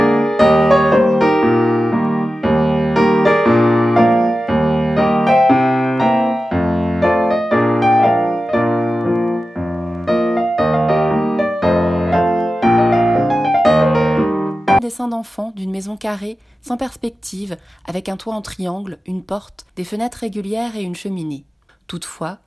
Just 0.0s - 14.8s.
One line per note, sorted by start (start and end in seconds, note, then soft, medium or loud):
0.00 0.18 D3 medium
0.00 0.18 G#3 soft
0.00 0.18 A#3 medium
0.00 0.38 G#4 medium
0.00 0.38 A#4 medium
0.00 0.41 D5 medium
0.39 0.83 D#2 medium
0.39 0.69 G3 medium
0.39 0.68 G4 medium
0.39 0.68 A#4 medium
0.39 0.70 D#5 loud
0.71 0.92 C#5 loud
0.92 1.20 D#3 soft
0.92 1.20 G3 medium
0.92 1.21 A#3 soft
0.92 1.21 C5 medium
1.21 2.41 D#4 medium
1.21 2.41 G4 medium
1.21 2.44 A#4 loud
1.43 1.86 A#2 medium
1.92 2.20 D#3 soft
1.92 2.20 G3 soft
1.92 2.21 A#3 medium
2.43 2.87 D#2 medium
2.43 2.73 G3 medium
2.96 3.24 D#3 medium
2.96 3.24 G3 medium
2.96 3.24 A#3 medium
2.96 3.23 D#4 medium
2.96 3.23 G4 medium
2.96 3.25 A#4 loud
3.25 3.94 G#4 medium
3.25 3.94 A#4 medium
3.25 3.96 D5 loud
3.46 3.89 A#2 medium
3.46 3.75 D4 medium
3.96 4.24 F3 soft
3.96 4.25 G#3 soft
3.96 4.25 A#3 medium
3.96 4.44 A#4 medium
3.96 4.45 D5 medium
3.96 4.47 F5 medium
4.48 4.91 D#2 medium
4.48 4.77 G3 soft
4.96 5.26 D#3 soft
4.96 5.26 G3 medium
4.96 5.26 A#3 medium
4.96 5.26 G4 medium
4.96 5.26 A#4 medium
4.96 5.27 D#5 medium
5.27 5.97 C5 medium
5.27 5.97 E5 medium
5.27 5.99 G5 loud
5.49 5.93 C3 medium
5.49 5.78 E4 medium
6.00 6.28 E3 soft
6.00 6.29 A#3 soft
6.00 6.29 C4 medium
6.00 6.48 E5 medium
6.00 6.48 G5 medium
6.00 6.51 A#5 medium
6.51 6.95 F2 medium
6.51 6.80 A3 soft
7.02 7.31 F3 soft
7.02 7.31 A3 soft
7.02 7.32 C4 soft
7.02 7.31 F4 medium
7.02 7.31 A4 medium
7.02 7.32 D5 medium
7.30 7.52 D#5 medium
7.51 7.95 A#2 medium
7.51 7.81 D4 medium
7.51 7.80 G#4 medium
7.51 7.80 A#4 medium
7.51 7.82 D5 medium
7.82 7.98 G5 loud
7.99 8.31 F3 soft
7.99 8.05 E5 medium
7.99 8.49 F5 medium
8.04 8.32 G#3 soft
8.04 8.32 D4 soft
8.04 8.46 A#4 medium
8.04 8.46 D5 medium
8.49 8.55 D#5 soft
8.53 8.97 A#2 medium
8.53 8.83 D4 soft
8.53 9.04 F4 soft
8.53 10.07 A#4 medium
8.53 10.37 D5 medium
9.05 9.33 F3 soft
9.05 9.34 A#3 soft
9.05 9.34 F4 soft
9.56 10.00 F2 medium
10.07 10.35 F3 soft
10.07 10.36 A#3 soft
10.07 10.36 F4 soft
10.07 10.36 A#4 medium
10.07 10.37 D#5 medium
10.37 10.59 F5 medium
10.58 11.02 D#2 medium
10.58 11.02 D#3 medium
10.58 10.73 D#5 medium
10.74 10.89 F5 medium
10.88 11.37 G4 medium
10.88 11.36 A#4 medium
10.88 11.40 D#5 medium
11.11 11.39 G3 soft
11.11 11.39 A#3 soft
11.11 11.39 D#4 soft
11.39 11.61 D5 medium
11.62 12.05 F1 medium
11.62 12.05 F2 medium
11.62 12.04 A4 medium
11.62 12.05 C5 medium
11.62 12.07 D#5 medium
12.07 12.13 E5 medium
12.12 12.41 F3 soft
12.12 12.41 A3 soft
12.12 12.42 C4 soft
12.12 12.61 A4 medium
12.12 12.60 C5 medium
12.12 12.63 F5 medium
12.62 13.06 A#1 medium
12.62 13.07 A#2 medium
12.62 12.78 G5 medium
12.78 12.93 D#5 medium
12.92 13.29 F5 medium
13.15 13.43 D3 soft
13.15 13.43 G#3 soft
13.15 13.43 C4 soft
13.30 13.45 G#5 medium
13.45 13.55 G5 medium
13.54 13.65 F5 medium
13.65 14.09 D#2 medium
13.65 14.09 D#3 medium
13.65 13.80 D#5 loud
13.81 13.96 C5 medium
13.95 14.17 A#4 medium
14.17 14.45 D#3 soft
14.17 14.46 G3 soft
14.17 14.46 D#4 medium
14.68 14.79 G1 medium
14.68 14.79 G2 medium
14.68 14.79 G5 loud